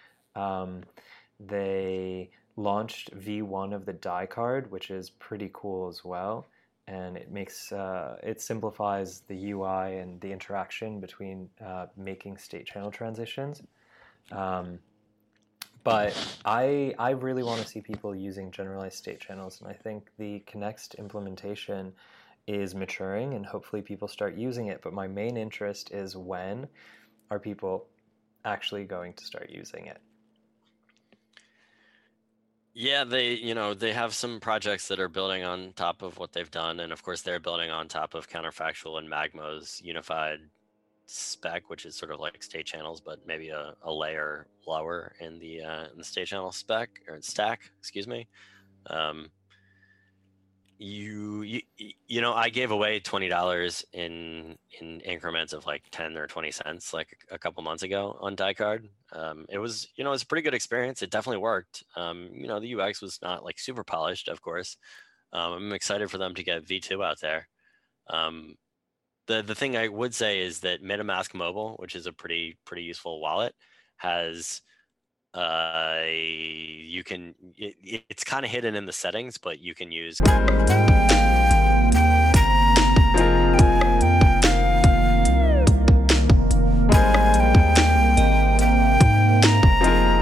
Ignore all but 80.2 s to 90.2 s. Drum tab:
HH |x-x-x-x-x-x-x-x-|x-x-x-x-x-x-x-x-|x-x-x-x-x-x-x-x-|
SD |-r--o-------o---|-r--o-------o---|-r--o-------o---|
BD |o--o------o--o--|o--o--o---oo-o--|o--o------o--o--|